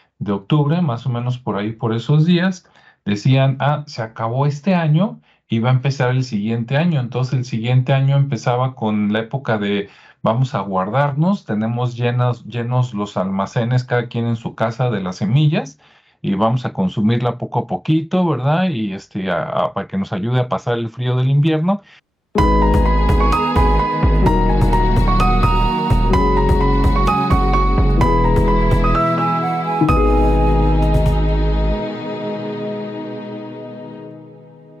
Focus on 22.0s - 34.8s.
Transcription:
22.35 G#1 D#3 G#3 B3 D#4 G#4 B5, cajon bass
22.43 B4
22.62 A#5, cajon slap
22.74 G#1, cajon bass
22.85 B5, cajon slap
22.97 cajon slap
23.09 G#1, cajon bass
23.20 C#6
23.32 A#5 D#6, cajon slap
23.44 cajon slap
23.56 G#1 G#5 B5, cajon bass
23.79 B5, cajon slap
23.91 cajon slap
24.03 G#1
24.14 cajon slap
24.22 F#3 D#4
24.26 D#1 F#3 A#3 F#4 A#4 A#5, cajon bass
24.49 F#1 G#5, cajon slap
24.61 D#1, cajon bass
24.73 A#5, cajon slap
24.85 cajon slap
24.96 D#1, cajon bass
25.08 C#6
25.20 F#5 D#6, cajon slap
25.43 D#1 A#5 D#6, cajon bass
25.55 cajon slap
25.67 cajon slap
25.78 cajon slap
25.90 D#1, cajon bass
26.10 F#1 C#3 F#3 G#3 C#4 F#4 B5, cajon bass
26.18 G#4
26.37 A#5, cajon slap
26.49 F#1, cajon bass
26.61 B5
26.72 cajon slap
26.84 F#1, cajon bass
26.96 C#6
27.07 G#5 D#6, cajon slap
27.19 cajon slap
27.30 F#1 F#5 C#6, cajon bass
27.42 cajon slap
27.53 C#6, cajon slap
27.66 cajon slap
27.78 F#1
27.89 cajon slap
27.97 E1 B2 E3 B3 E4 B5, cajon bass
28.05 G#4
28.24 A#5, cajon slap
28.36 E1, cajon bass
28.48 B5
28.60 cajon slap
28.71 E1, cajon bass
28.84 D#6
28.89 cajon slap
28.95 E5 E6
29.18 G#5 E6
29.42 F#5
29.65 G#5
29.81 D#3
29.88 G#1 B2 D#3 G#3 B3 D#4 G#5 D#6, cajon bass
29.96 G#4
30.82 cajon slap
30.94 cajon bass
31.06 cajon bass

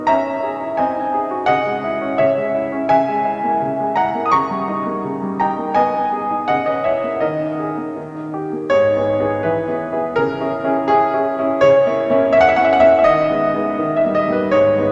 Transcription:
0.07 C#4 E5 A#5
0.26 C#4
0.43 G#4
0.61 E4
0.77 C4 D#5 G#5
0.96 D#4
1.14 G#4
1.31 F#4
1.46 C#3 D#5 F#5
1.66 G#3
1.84 E4
2.01 C#4
2.18 C#3 C#5 E5
2.37 G#3
2.54 E4
2.72 C#4
2.89 C#3 E5 G#5
3.09 G#3
3.25 E4
3.44 A#3
3.61 C#3
3.79 G#3
3.96 E4 F#5 A#5
4.15 A#3
4.26 D#6
4.32 C#3 A#5 C#6
4.51 G3
4.68 D#4
4.86 A#3
5.04 C#3
5.22 G3
5.40 D#4 G5 A#5
5.58 A#3
5.74 B3 D#5 G#5
5.94 B3
6.13 G#4
6.31 D#4
6.48 C#3 D#5 F#5
6.66 C#4 B4 D#5
6.84 E4 C#5 E5
7.03 A#3
7.20 D#3 A#4 D#5
7.40 D#4
7.59 G#4
7.77 A#3
7.96 D#3
8.15 D#4
8.34 G4
8.53 A#3
8.70 G#2 C#5
8.96 B3 D#4 G#4
9.20 B3 D#4 G#4
9.43 E3 B4
9.68 B3 E4 G#4
9.92 B3 E4 G#4
10.16 C#3 A#4
10.41 C#4 E4 G#4
10.64 C#4 E4 G#4
10.88 C#4 E4 G#4
11.14 C#4 E4 G#4
11.39 C#4 E4 G#4
11.61 C#3 C#5
11.86 A#3 C#4 E4
12.10 A#3 C#4 E4
12.33 A#3 C#4 E4 E5
12.41 F#5
12.49 E5
12.56 A#3 C#4 E4 F#5
12.65 E5
12.73 F#5
12.80 A#3 C#4 E4 E5
12.99 E5
13.04 D#3 D#5
13.30 G#3 B3 D#4
13.54 G#3 B3 D#4
13.78 D#3
13.96 E5
14.04 G3 A#3 D#4
14.15 D#5
14.28 G3 A#3 D#4
14.32 B4
14.51 G#2 C#5
14.78 G#3 B3 D#4

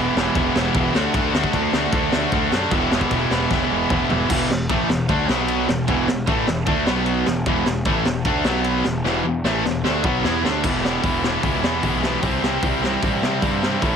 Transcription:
Already playing: E2 B2 E3 G#3 B3 E4
0.15 E1 E2 B2 E3 G#3 B3 E4, snare
0.35 E1 E2 B2 E3 G#3 B3 E4, kick, crash
0.54 E1 E2 B2 E3 G#3 B3 E4, snare
0.74 E1 E2 B2 E3 G#3 B3 E4, kick, crash
0.93 D2 D3 A3 D4 F#4, snare
1.13 D2 D3 A3 D4 F#4, kick, crash
1.33 D2 D3 A3 D4 F#4, snare
1.44 kick
1.53 D2 D3 A3 D4 F#4, kick, crash
1.73 D2 D3 A3 D4 F#4, snare
1.92 D2 D3 A3 D4 F#4, kick, crash
2.12 D2 D3 A3 D4 F#4, snare
2.32 D2 D3 A3 D4 F#4, kick, crash
2.52 F#2 D3 A3 D4 F#4, snare
2.71 E1 E2 B2 E3 G#3 B3 E4, kick, crash
2.91 E1 E2 B2 E3 G#3 B3 E4, snare
3.01 kick
3.11 E1 E2 B2 E3 G#3 B3 E4, kick, crash
3.30 E1 E2 B2 E3 G#3 B3 E4, snare
3.50 E1 E2 B2 E3 G#3 B3 E4, kick, snare
3.70 E1 E2 B2 E3 G#3 B3 E4
3.89 E1 E2 B2 E3 G#3 B3 E4, kick, mid tom
4.09 E1 E2 B2 E3 G#3 B3 E4, floor tom
4.30 E1 E2 B2 E3, kick, crash
4.50 E1 E2 B2, snare
4.69 A1 A2 E3 A3, kick, ride
4.89 E1 E2 B2, snare
5.08 D2 D3 A3 D4, kick, ride
5.28 B1 B2 F#3 B3, snare
5.48 ride
5.68 E1 E2 B2, snare
5.88 E1 E2 B2 E3, kick, ride
6.08 E1 E2 B2, snare
6.27 A1 A2 E3 A3, kick, ride
6.47 E1 E2 B2, snare
6.66 D2 D3 A3 D4, kick, ride
6.86 B1 B2 F#3 B3, snare
7.06 ride
7.26 E1 E2 B2, snare
7.46 E1 E2 B2 E3, kick, ride
7.66 E1 E2 B2, snare
7.85 A1 A2 E3 A3, kick, ride
8.05 E1 E2 B2, snare
8.25 D2 D3 A3 D4, kick, ride
8.44 B1 B2 F#3 B3, snare
8.64 ride
8.84 E1 E2 B2, snare
9.04 E1 E2 B2 E3, snare
9.24 E1 E2 B2
9.44 A1 A2 E3 A3, snare
9.64 E1 E2 B2, snare
9.83 D2 D3 A3 D4, snare
10.04 B1 B2 F#3 B3, kick
10.24 E2 E3 B3 E4, snare
10.44 D2 D3 A3 D4, snare
10.64 E1 E2 B2 E3 G#3 B3 E4, kick, crash
10.83 E2 B2 E3 G#3 B3 E4, snare
11.03 E1 E2 B2 E3 G#3 B3 E4, kick, open hi-hat
11.23 E2 B2 E3 G#3 B3 E4, snare
11.43 C#2 E2 B2 E3 G#3 B3 E4, kick, open hi-hat
11.63 E2 B2 E3 G#3 B3 E4, snare
11.83 B1 E2 B2 E3 G#3 B3 E4, kick, open hi-hat
12.02 E2 B2 E3 G#3 B3 E4, snare
12.23 C2 C3 E3 G3 C4 E4, kick, open hi-hat
12.42 C3 E3 G3 C4 E4, snare
12.62 C2 C3 E3 G3 C4 E4, kick, open hi-hat
12.82 C3 E3 G3 C4 E4, snare
13.03 A1 C3 E3 G3 C4 E4, kick, open hi-hat
13.22 C3 E3 G3 C4 E4, snare
13.42 G2 C3 E3 G3 C4 E4, kick, open hi-hat
13.62 C3 E3 G3 C4 E4, snare
13.82 A1 A2 E3 A3 C#4 E4, kick, open hi-hat

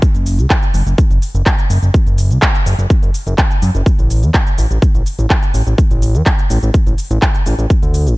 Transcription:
0.02 kick, closed hi-hat, cabasa
0.15 F#1, closed hi-hat, cabasa
0.26 open hi-hat, cabasa
0.39 C#2, closed hi-hat, cabasa
0.50 kick, clap, closed hi-hat, cabasa
0.63 closed hi-hat, cabasa
0.74 F#1, open hi-hat, cabasa
0.87 F#1, closed hi-hat, cabasa
0.98 kick, closed hi-hat, cabasa
1.11 F#1, closed hi-hat, cabasa
1.22 open hi-hat, cabasa
1.35 F#1, closed hi-hat, cabasa
1.46 kick, clap, closed hi-hat, cabasa
1.59 closed hi-hat, cabasa
1.70 F#1, open hi-hat, cabasa
1.83 F#1, closed hi-hat, cabasa
1.94 kick, closed hi-hat, cabasa
2.07 F#1, closed hi-hat, cabasa
2.18 open hi-hat, cabasa
2.31 C#2, closed hi-hat, cabasa
2.42 kick, clap, closed hi-hat, cabasa
2.55 closed hi-hat, cabasa
2.66 F#1, open hi-hat, cabasa
2.79 F#1, closed hi-hat, cabasa
2.90 kick, closed hi-hat, cabasa
3.03 F#1, closed hi-hat, cabasa
3.14 open hi-hat, cabasa
3.27 F#1, closed hi-hat, cabasa
3.38 kick, clap, closed hi-hat, cabasa
3.51 closed hi-hat, cabasa
3.62 F#2, open hi-hat, cabasa
3.75 F#1, closed hi-hat, cabasa
3.86 kick, closed hi-hat, cabasa
3.99 A1, closed hi-hat, cabasa
4.10 open hi-hat, cabasa
4.23 E2, closed hi-hat, cabasa
4.34 kick, clap, closed hi-hat, cabasa
4.47 closed hi-hat, cabasa
4.58 A1, open hi-hat, cabasa
4.71 A1, closed hi-hat, cabasa
4.82 kick, closed hi-hat, cabasa
4.95 A1, closed hi-hat, cabasa
5.06 open hi-hat, cabasa
5.19 A1, closed hi-hat, cabasa
5.30 kick, clap, closed hi-hat, cabasa
5.43 closed hi-hat, cabasa
5.54 A1, open hi-hat, cabasa
5.67 A1, closed hi-hat, cabasa
5.78 kick, closed hi-hat, cabasa
5.91 A1, closed hi-hat, cabasa
6.02 open hi-hat, cabasa
6.15 E2, closed hi-hat, cabasa
6.26 kick, clap, closed hi-hat, cabasa
6.39 closed hi-hat, cabasa
6.50 A1, open hi-hat, cabasa
6.63 A1, closed hi-hat, cabasa
6.74 kick, closed hi-hat, cabasa
6.87 A1, closed hi-hat, cabasa
6.98 open hi-hat, cabasa
7.11 A1, closed hi-hat, cabasa
7.22 kick, clap, closed hi-hat, cabasa
7.35 closed hi-hat, cabasa
7.46 A1, open hi-hat, cabasa
7.59 A1, closed hi-hat, cabasa
7.70 kick, closed hi-hat, cabasa
7.83 D2, closed hi-hat, cabasa
7.94 open hi-hat, cabasa
8.07 A1, closed hi-hat, cabasa

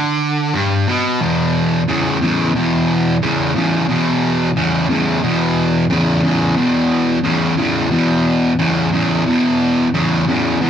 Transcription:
Already playing: D3
0.54 G2
0.87 B2
1.21 E2 B2
1.88 E2 C#3
2.21 E2 C#3
2.55 E2 B2
3.22 E2 C#3
3.55 E2 C#3
3.89 E2 B2
4.56 E2 C#3
4.89 E2 C#3
5.23 E2 B2
5.90 E2 C#3
6.24 E2 C#3
6.56 E2 B2
7.24 E2 C#3
7.57 E2 C#3
7.91 E2 B2
8.59 E2 C#3
8.92 E2 C#3
9.26 E2 B2
9.94 E2 C#3
10.28 E2 C#3
10.61 E2 B2

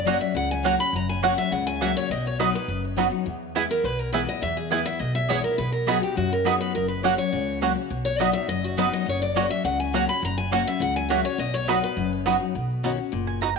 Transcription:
Already playing: F#1 F#2
0.05 F#3 A#3 C#4 F#4 C#5 D#5 F#5
0.20 C#4 F#4 E5
0.35 C#2 C#3 F#5
0.51 G#5
0.63 F#3 A#3 C#4 F#4 C#5 F#5 A#5
0.78 C#4 F#4 B5
0.93 F#1 F#2 A#5
1.09 G#5
1.22 F#3 A#3 C#4 F#4 C#5 F#5
1.37 C#4 F#4 E5
1.51 C#2 C#3 F#5
1.67 G#5
1.81 F#3 A#3 C#4 F#4 C#5 E5 F#5
1.97 C#5
2.10 B1 B2 D#5
2.27 C#5
2.39 F#3 B3 D#4 F#4 B4 D#5 B5
2.54 D#4 F#4 B4
2.68 F#1 F#2
2.96 F#3 B3 D#4 F#4 D#5 B5
3.12 D#4 F#4
3.26 E2
3.55 E3 G#3 B3 E4 G#4 B4 G#5
3.70 B3 E4 A#4
3.84 B1 B2 B4
4.00 A#4
4.13 E3 G#3 B3 E4 G#4 B4 G#5
4.27 B3 E4 D#5
4.42 E2 E5
4.57 G#4
4.70 E3 G#3 B3 E4 G#4 B4 G#5
4.85 B3 E4 E5
4.99 B1 B2 D#5
5.15 E5
5.28 E3 G#3 B3 E4 G#4 B4 C#5 G#5
5.44 B3 E4 A#4
5.58 B1 B2 B4
5.72 A#4
5.86 F#3 B3 D#4 F#4 G#4 D#5 B5
6.01 D#4 F#4 G4
6.16 F#2 F#4
6.33 A#4
6.45 F#3 B3 D#4 F#4 G#4 D#5 B5
6.61 B4
6.75 F#1 F#2 A#4
6.88 B4
7.03 F#3 A#3 C#4 F#4 C#5 F#5
7.17 C#4 F#4 C#5
7.33 C#2 C#3
7.61 F#3 A#3 C#4 F#4 C#5 F#5
7.76 C#4 F#4
7.90 B1 B2
8.05 C#5
8.19 F#3 B3 D#4 F#4 D#5 B5
8.33 D#4 F#4 E5
8.48 F#1 F#2 D#5
8.64 F#4
8.77 F#3 B3 D#4 F#4 B4 D#5 B5
8.93 D#5
9.06 F#1 F#2 C#5
9.22 D5
9.35 F#3 A#3 C#4 F#4 C#5 D#5 F#5
9.49 C#4 F#4 E5
9.64 C#2 C#3 F#5
9.80 G#5
9.93 F#3 A#3 C#4 F#4 C#5 F#5 A#5
10.07 C#4 F#4 B5
10.22 F#1 F#2 A#5
10.38 G#5
10.51 F#3 A#3 C#4 F#4 C#5 F#5
10.66 C#4 F#4 E5
10.80 C#2 C#3 F#5
10.96 G#5
11.09 F#3 A#3 C#4 F#4 C#5 E5 F#5
11.23 C#4 F#4 C#5
11.38 B1 B2 D#5
11.54 C#5
11.67 F#3 B3 D#4 F#4 B4 D#5 B5
11.82 D#4 F#4 B4
11.97 F#1 F#2
12.26 F#3 B3 D#4 F#4 D#5 B5
12.40 D#4 F#4
12.55 B1 B2
12.83 B2 D#3 B3 C#4 D#4 F#4
12.97 C#4 F#4
13.12 F#1 A#2
13.27 G#5
13.41 G#2 B3 D#4 F#4 A#5

